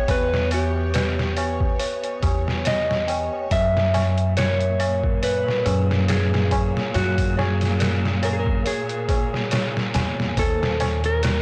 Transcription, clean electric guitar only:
0.00 0.10 C#5 loud
0.11 0.49 B4 loud
0.54 2.20 G4 medium
2.67 3.52 D#5 loud
3.52 4.37 E5 loud
4.37 5.23 C#5 loud
5.23 6.05 B4 medium
6.09 6.91 G#4 medium
6.95 7.35 F#4 medium
7.39 8.24 G#4 loud
8.25 8.32 A#4 medium
8.33 8.39 G#4 medium
8.40 8.67 A#4 medium
8.67 9.48 G#4 medium
10.39 11.05 A4 loud
11.06 11.42 A#4 loud

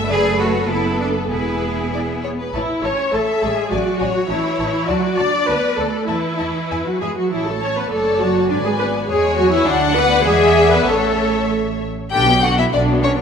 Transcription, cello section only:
0.10 0.39 G#4 medium
0.40 0.69 F#4 medium
0.70 1.00 E4 medium
1.00 1.08 D4 medium
1.30 2.22 E4 medium
2.54 2.62 E3 soft
2.84 3.13 C#4 soft
3.13 3.21 A3 medium
3.43 3.71 G#3 medium
3.72 4.30 F#3 medium
4.30 4.88 E3 medium
4.89 5.18 F#3 medium
5.19 5.48 D4 medium
5.49 5.79 B3 medium
5.79 6.09 A3 medium
6.09 6.86 E3 soft
6.87 7.02 F#3 soft
7.02 7.17 G#3 soft
7.17 7.32 F#3 soft
7.32 7.47 E3 medium
7.47 7.62 A3 soft
7.62 7.68 C#4 soft
7.77 7.91 B3 soft
7.92 8.21 A3 medium
8.22 8.51 F#3 medium
8.51 8.66 D3 medium
8.66 8.72 G#3 medium
8.81 9.09 B3 medium
9.10 9.38 G#3 medium
9.39 9.53 F#3 medium
9.53 9.59 E3 medium
9.68 9.97 D3 medium
9.97 10.27 B3 medium
10.27 10.72 G#3 medium
10.74 10.89 B3 medium
10.89 11.51 A3 medium
12.13 12.66 B2 medium
12.73 13.21 B2 medium

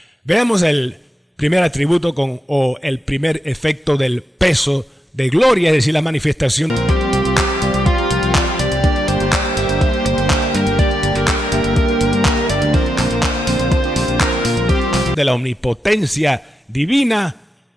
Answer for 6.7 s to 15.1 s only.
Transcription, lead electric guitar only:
6.70 6.90 A#4 loud
6.89 7.86 G4 loud
7.87 8.62 F4 medium
8.60 9.08 D5 loud
9.08 9.80 C5 loud
9.82 10.05 C5 loud
10.06 10.56 C5 loud
10.55 10.77 A#4 loud
10.79 11.17 D5 loud
11.16 11.27 A#4 loud
11.28 12.46 A#4 loud
12.50 12.74 D5 loud
12.74 12.97 C5 loud
12.99 13.71 C5 loud
13.72 14.17 C5 loud
14.21 14.69 A#4 loud
14.70 15.15 G4 medium

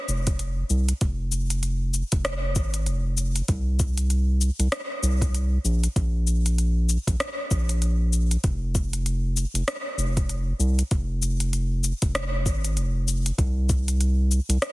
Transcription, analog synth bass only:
0.08 0.64 F1 medium
0.70 0.93 C2 medium
1.01 2.03 F1 loud
2.12 2.57 F1 medium
2.56 2.88 G#1 medium
2.86 3.42 F1 loud
3.49 4.50 C2 medium
4.59 4.68 C2 medium
5.03 5.58 C2 medium
5.65 5.88 A#1 medium
5.96 6.98 A#1 medium
7.07 7.16 A#1 medium
7.51 8.37 A#1 medium
8.44 9.45 F1 loud
9.54 9.63 F1 medium
9.98 10.53 F1 medium
10.59 10.83 C2 loud
10.91 11.93 F1 loud
12.02 12.47 F1 medium
12.46 12.77 G#1 medium
12.76 13.31 F1 loud
13.38 14.40 C2 loud
14.49 14.58 C2 medium

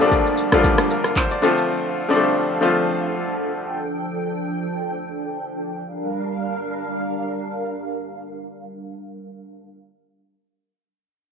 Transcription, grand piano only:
0.00 0.52 D3 medium
0.00 0.53 F3 medium
0.00 0.53 G3 medium
0.00 0.54 A3 medium
0.00 0.08 A#3 medium
0.00 0.42 D4 medium
0.00 0.54 F4 medium
0.00 1.44 G4 loud
0.08 0.45 A#3 medium
0.52 1.35 D3 medium
0.52 1.35 F3 medium
0.52 1.36 G3 medium
0.52 0.59 A3 medium
0.52 1.36 F4 loud
0.60 1.39 A#3 medium
0.91 1.15 A#4 medium
1.17 1.30 C5 medium
1.31 1.56 D5 medium
1.42 1.94 D3 medium
1.42 1.95 F3 medium
1.42 1.95 A3 medium
1.42 1.95 C4 medium
1.42 1.95 F4 loud
2.09 2.49 D3 medium
2.09 2.50 F3 medium
2.09 2.15 G3 medium
2.09 2.50 C4 medium
2.09 2.50 D4 medium
2.16 2.53 A3 medium
2.61 3.44 D3 medium
2.61 3.44 F3 medium
2.61 3.44 A3 medium
2.61 3.45 C4 medium
2.61 3.45 F4 loud

